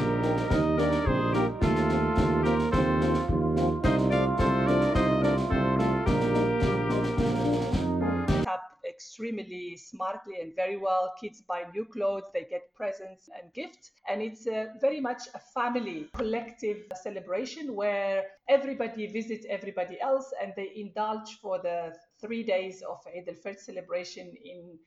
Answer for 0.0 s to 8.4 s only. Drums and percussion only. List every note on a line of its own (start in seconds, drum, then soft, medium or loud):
0.23 snare soft
0.37 snare soft
0.50 concert bass drum medium
0.50 snare medium
0.78 snare medium
0.92 snare soft
1.06 concert bass drum medium
1.34 snare soft
1.62 concert bass drum medium
1.62 snare medium
1.75 snare soft
1.89 snare soft
2.17 concert bass drum medium
2.17 snare medium
2.45 snare soft
2.59 snare soft
2.73 concert bass drum medium
2.73 snare medium
3.01 snare soft
3.14 snare soft
3.28 concert bass drum medium
3.56 snare soft
3.84 concert bass drum medium
3.84 snare medium
3.84 crash soft
3.98 snare soft
4.11 snare medium
4.39 concert bass drum medium
4.39 snare medium
4.67 snare soft
4.81 snare soft
4.95 concert bass drum medium
4.95 snare medium
5.23 snare medium
5.37 snare soft
5.51 concert bass drum medium
5.79 snare soft
6.06 concert bass drum medium
6.06 snare medium
6.20 snare soft
6.34 snare soft
6.62 concert bass drum medium
6.62 snare medium
6.90 snare soft
7.03 snare soft
7.17 concert bass drum medium
7.17 snare medium
7.73 concert bass drum medium
7.73 snare medium
8.28 concert bass drum medium
8.28 snare medium
8.28 crash soft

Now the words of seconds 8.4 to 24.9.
up extremely smartly and very well. Kids buy new clothes, they get presents and gifts. And it's a, very much a family collective celebration where everybody visits everybody else and they indulge for the three days of Eid al-Fitr celebration in